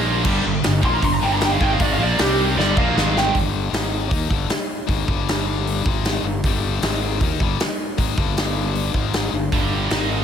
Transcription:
Already playing: A#1 A#2 F3 A#3
0.25 G1 G2 D3 G3, kick, crash
0.46 G1 G2 D3
0.64 G1 G2 D3, snare, open hi-hat
0.82 A#1 A#2 F3 A#3 C6, kick
0.94 A#5
1.02 G1 G2 D3 C6, kick, open hi-hat
1.14 A#5
1.21 G1 G2 D3 G3 G5
1.33 A#5
1.41 G5, snare, open hi-hat
1.52 F5
1.60 G#1 G#2 D#3 G#3 G5, kick
1.73 F5
1.78 G#1 G#2 D#3 G#3 D5, kick, open hi-hat
1.93 F5
1.99 A#1 A#2 F3 A#3 D5
2.18 C2 C3 G3 C4 G4, snare, open hi-hat
2.56 G1 G2 D3 G3 D5, snare
2.74 A#1 A#2 F3 A#3 F5, kick
2.94 G#1 G#2 D#3 G#3, snare
3.17 G5, snare
3.32 G1 G2 D3 G3, kick, open hi-hat
3.71 G#1 G#2 D#3 G#3, snare, open hi-hat
4.10 D#2 D#3 A#3 D#4, kick, open hi-hat
4.28 G1 G2 D3 G3, kick
4.48 muted distorted electric guitar stroke, muted fingered electric bass stroke, snare, open hi-hat
4.87 G#1 G#2 D#3 G#3, kick, open hi-hat
5.07 G1 G2 D3 G3, kick
5.28 snare, open hi-hat
5.67 open hi-hat
5.85 G#1 G#2 D#3 G#3, kick
6.05 snare, open hi-hat
6.23 G1 G2 D3
6.44 G1 G2 D3 G3, kick, open hi-hat
6.82 G#1 G#2 D#3 G#3, snare, open hi-hat
7.21 D#2 D#3 A#3 D#4, kick, open hi-hat
7.40 G1 G2 D3 G3, kick
7.60 muted distorted electric guitar stroke, muted fingered electric bass stroke, snare, open hi-hat
7.98 G#1 G#2 D#3 G#3, kick, open hi-hat
8.17 G1 G2 D3 G3, kick
8.37 snare, open hi-hat
8.75 open hi-hat
8.94 G#1 G#2 D#3 G#3, kick
9.13 snare, open hi-hat
9.32 G1 G2 D3
9.52 G1 G2 D3 G3, kick, open hi-hat
9.90 G#1 G#2 D#3 G#3, snare, open hi-hat

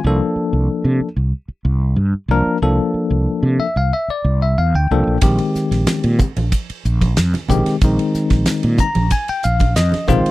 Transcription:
0.04 C2 F3 A#3 D4 A4
0.36 muted fretless electric bass stroke
0.53 C2
0.85 C3
1.00 muted fretless electric bass stroke
1.16 C2
1.48 muted fretless electric bass stroke
1.65 C2
1.96 G2
2.13 muted fretless electric bass stroke
2.28 C2 F3 A#3 D4 A#4
2.46 muted fretless electric bass stroke
2.62 C2 F3 A#3 D4 A4
2.94 muted fretless electric bass stroke
3.10 C2
3.43 C3
3.58 E5, muted fretless electric bass stroke
3.76 C2 F5
3.93 E5
4.08 D5, muted fretless electric bass stroke
4.25 C2
4.42 E5
4.58 E2 F5
4.74 D2 G5
4.91 C2 F3 A#3 D4 A4
5.07 A#1
5.21 A#1 D#3 G#3 C4 G4, kick, hi-hat pedal, ride
5.38 ride
5.55 muted fretless electric bass stroke, snare, hi-hat pedal
5.71 A#1, snare, ride
5.87 snare, hi-hat pedal, ride, high conga
6.04 A#2, ride
6.19 muted fretless electric bass stroke, kick, hi-hat pedal, low conga
6.36 A#1, ride, high conga
6.52 kick, hi-hat pedal, ride
6.70 muted fretless electric bass stroke, ride
6.85 A#1, hi-hat pedal
7.01 kick, ride, high conga
7.17 F2, snare, hi-hat pedal, ride
7.34 muted fretless electric bass stroke, snare, ride, high conga
7.48 A#1 D#3 G#3 C4 G4, kick, hi-hat pedal, low conga
7.66 muted fretless electric bass stroke, snare, ride
7.81 A#1 D#3 G#3 C4 D#4, kick, hi-hat pedal, ride
7.99 ride
8.14 muted fretless electric bass stroke, snare, hi-hat pedal
8.30 A#1, kick, snare, ride
8.46 snare, hi-hat pedal, ride, high conga
8.63 A#2, ride
8.78 A#5, muted fretless electric bass stroke, kick, hi-hat pedal, low conga
8.95 A#1, ride, high conga
9.10 G#5, kick, hi-hat pedal, ride
9.28 G5, muted fretless electric bass stroke, ride
9.43 A#1 F5, hi-hat pedal
9.60 kick, ride, high conga
9.76 F2 D#5, snare, hi-hat pedal, ride
9.92 muted fretless electric bass stroke, snare, ride, high conga
10.08 A#1 D#3 G#3 C4 F4 C5, kick, hi-hat pedal, low conga
10.26 ride

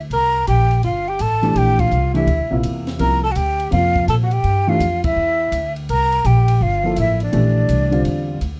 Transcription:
0.10 C2 A#4 A#5, ride
0.47 A#1 G4 G5, hi-hat pedal, ride
0.71 ride
0.83 G1 F4 F5, ride
1.08 G4 G5
1.19 A1 A4 A5, hi-hat pedal, ride
1.42 E3 A3 D4 G4, ride
1.55 A#1 G4 G5, ride
1.79 F4 F5, kick, ride
1.91 C2, hi-hat pedal
2.14 E3 A3 D4 E4 G4 E5, ride
2.27 D2, ride
2.39 C2
2.50 A#1 C3 A#3 E4 F4
2.63 E2, hi-hat pedal, ride
2.87 snare, ride
2.99 C2 C3 F3 A#3 E4 A#4 A#5, ride
3.24 A4 A5
3.31 F#4 F#5
3.35 D2 G4 G5, hi-hat pedal, ride
3.60 ride
3.71 F2 C3 F3 A#3 F4 F5, ride
3.96 kick
4.08 A#2 A4 A5, hi-hat pedal, ride
4.23 F#4 F#5
4.31 G4 G5, ride
4.44 G2, ride
4.67 E3 A3 D4 F4 G4 F5
4.80 F2, hi-hat pedal, ride
5.04 E4 E5, kick, ride
5.16 E2
5.52 D2, hi-hat pedal, ride
5.76 ride
5.89 C2 A#4 A#5, ride
6.12 ride
6.25 A#1 G4 G5, hi-hat pedal, ride
6.48 ride
6.61 G1 F4 F5
6.83 F3 A#3 E4 A4
6.96 A1 E4 E5, hi-hat pedal, ride
7.20 D4 D5, ride
7.32 A#1 E3 A3 D4 G4, ride
7.69 C2, hi-hat pedal, ride
7.91 D3 G3 C4 F4, ride
8.05 E2, ride
8.41 D2, hi-hat pedal, ride

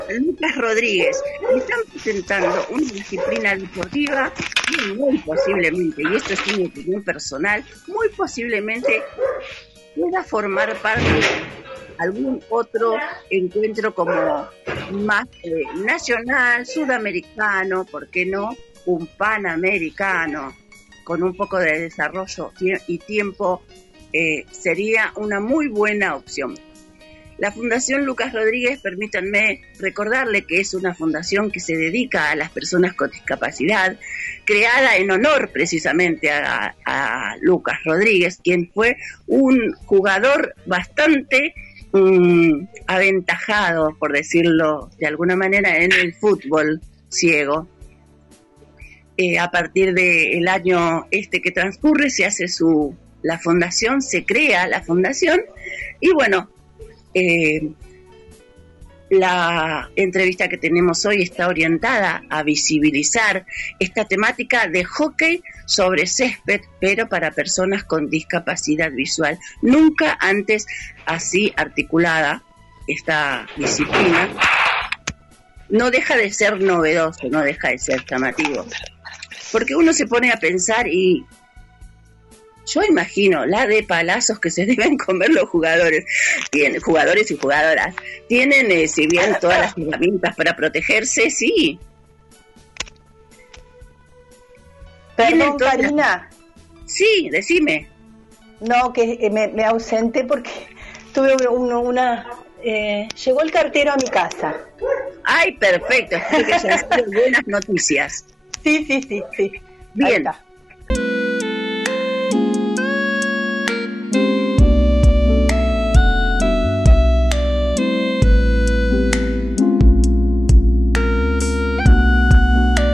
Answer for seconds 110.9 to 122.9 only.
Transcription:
Already playing: G3 A3 C4 E4
110.95 B4, closed hi-hat
111.40 A4, closed hi-hat
111.86 C5, finger snap, closed hi-hat
112.30 G#3 A#3 C#4 G#4, closed hi-hat
112.34 F4
112.54 closed hi-hat
112.77 C#5, closed hi-hat
113.22 closed hi-hat
113.68 A#4, finger snap, closed hi-hat
114.11 G#3 C4 C#4 C5, closed hi-hat
114.16 G4
114.57 B1 A3 B3 D4 D5, kick, closed hi-hat
114.61 F#4
115.03 B1, kick, closed hi-hat
115.25 A3 B3 C#4
115.29 A4
115.34 D4
115.49 E5, finger snap, closed hi-hat
115.72 A1
115.94 E1 F#5, kick, closed hi-hat
116.38 G3 B3 D4 E5, closed hi-hat
116.43 F#4
116.63 G2
116.86 B1 E5, kick, closed hi-hat
117.32 D5, finger snap, closed hi-hat
117.75 G3 A3 C4 C5, closed hi-hat
117.80 E4
118.22 A1 B4, kick, closed hi-hat
118.67 closed hi-hat
118.89 G3 B3 C4
118.93 G4
119.13 finger snap, closed hi-hat
119.57 G#3 C4 C#4, closed hi-hat
119.61 F4
119.81 A#1, kick
120.04 closed hi-hat
120.49 A#1, kick, closed hi-hat
120.95 A#4, finger snap, closed hi-hat
121.18 C#2
121.40 A#4, open hi-hat
121.80 G5
121.84 B1 A3 B3 D4 F#5, kick, closed hi-hat
121.89 F#4
122.31 B1, kick, closed hi-hat
122.52 A3 B3 D4
122.57 F#4
122.77 D5, finger snap, closed hi-hat

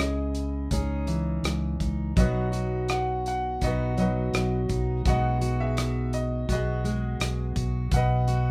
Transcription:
Already playing: C#2 C#3 E4 G#4
0.00 G#4 D#5, cross-stick
0.35 closed hi-hat
0.71 C#2 C#4 D#4 G#4, kick, closed hi-hat
1.07 E3, closed hi-hat
1.43 C#2, cross-stick, closed hi-hat
1.80 C#2 D#4, kick, closed hi-hat
2.16 B1 B2 F#3 B3 D#4 F#4 D#5, kick, closed hi-hat
2.20 F#4 B4
2.52 F#4, closed hi-hat
2.88 F#5, cross-stick, closed hi-hat
3.26 F#5, closed hi-hat
3.61 B1 B3 D#4 F#4 D#5, kick, closed hi-hat
3.66 F#4 B4
3.97 F#3 B4 D#5, closed hi-hat
4.01 F#4
4.33 B1, cross-stick, closed hi-hat
4.69 B1 D#4, kick, closed hi-hat
5.05 B1 B2 G#3 B3 F#4 F#5, kick, closed hi-hat
5.09 D#5
5.41 F#4, closed hi-hat
5.60 G#4 E5
5.77 cross-stick, closed hi-hat
6.13 D#5, closed hi-hat
6.49 B1 B3 F#4 D#5, kick, closed hi-hat
6.53 F#4 G#4
6.84 G#3, closed hi-hat
7.20 B1, cross-stick, closed hi-hat
7.56 B1 F#4, kick, closed hi-hat
7.91 B1 B2 F#5, kick, closed hi-hat
7.96 B4 D#5
8.28 F#4, closed hi-hat

